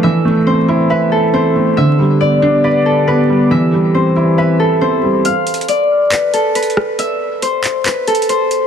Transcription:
<<
  \new Staff \with { instrumentName = "Harp" } { \time 4/4 \key c \major \tempo 4 = 138 e''4 c''4 b'8 a'8 c''4 | e''4 d''4 b'8 a'8 b'8 r8 | e''4 c''4 b'8 a'8 c''4 | f''4 d''4 b'8 a'8 b'8 r8 |
e''4 c''4 b'8 a'8 c''4 | }
  \new Staff \with { instrumentName = "Analog synth pad" } { \time 4/4 \key c \major << { a'1 | g'1~ | g'1 | r1 |
r1 | } \\ { <e c'>1 | <d b>1 | <e c'>1 | r1 |
r1 | } >> }
  \new Staff \with { instrumentName = "Felt piano" } { \time 4/4 \key c \major e8 a8 c'8 e'8 e''4 c'8 a8 | d8 g8 b8 d'8 d''4 b8 g8 | e8 g8 c'8 e'8 e''4 c'8 g8 | r1 |
r1 | }
  \new DrumStaff \with { instrumentName = "Drums" } \drummode { \time 4/4 r4 r4 r4 r4 | r4 r4 r4 r4 | r4 r4 r4 r4 | \tuplet 3/2 { hh16 r16 r16 hh16 hh16 hh16 } hh4 <hc hh>8 hh8 \tuplet 3/2 { hh16 hh16 hh16 ss16 r16 r16 } |
hh4 hh8 <hc hh>8 \tuplet 3/2 { <hc hh>16 r16 r16 hh16 hh16 hh16 } hh8 hh8 | }
>>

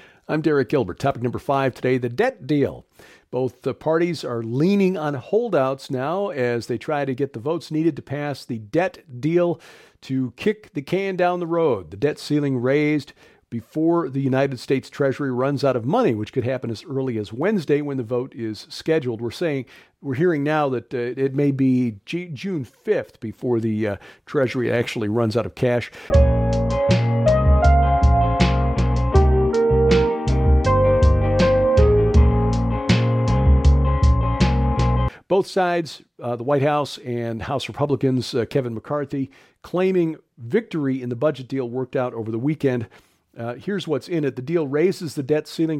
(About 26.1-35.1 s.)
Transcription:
<<
  \new Staff \with { instrumentName = "Synth keys" } { \time 4/4 \key bes \dorian \tempo 4 = 80 des''4. ees''8 f''4. r8 | g'8 bes'8 bes'4 c''4 c''8 aes'8~ | aes'8 r2. r8 | }
  \new Staff \with { instrumentName = "Clean electric guitar" } { \time 4/4 \key bes \dorian <bes des' aes'>8. <des' aes' c''>16 <bes des' aes'>8 <bes des' aes' c''>8. <des' aes' c''>8 <des' aes' c''>16 <bes des' aes' c''>8 <bes des' aes' c''>16 <des' aes' c''>16 | <c bes ees' g'>8. <bes ees' g'>16 <c bes ees' g'>16 <bes ees' g'>16 <c bes ees' g'>8. <bes ees' g'>8 <bes ees' g'>16 <c bes ees' g'>8 <c bes ees' g'>16 <bes ees' g'>16 | <bes des' aes' c''>8. <des' aes' c''>16 <bes des' aes' c''>8 <bes des' aes' c''>8. <des' aes' c''>8 <des' aes' c''>16 <bes des' aes' c''>8 <bes des' aes' c''>16 <des' aes' c''>16 | }
  \new Staff \with { instrumentName = "Fingered electric bass" } { \clef bass \time 4/4 \key bes \dorian bes,,4 bes,8 c,8 des,8 bes,,8 c,8 ces,8 | c,8 r16 c,8 r16 c,8 g,,8 g,,4 a,,8 | bes,,4 bes,8 c,8 des,8 bes,,8 c,8 ces,8 | }
  \new DrumStaff \with { instrumentName = "Drums" } \drummode { \time 4/4 <hh bd>8 hh16 hh16 <hh sn>8 hh16 bd16 <hh bd>8 <hh bd>8 <hh sn>8 <hh sn>16 hh16 | <hh bd>8 hh8 <hh sn>8 hh16 bd16 hh8 <hh bd>8 <hh sn>8 <hh bd sn>8 | <hh bd>8 hh8 <hh sn>8 hh16 bd16 <hh bd>8 <hh bd>8 <hh sn>8 <hh sn>8 | }
>>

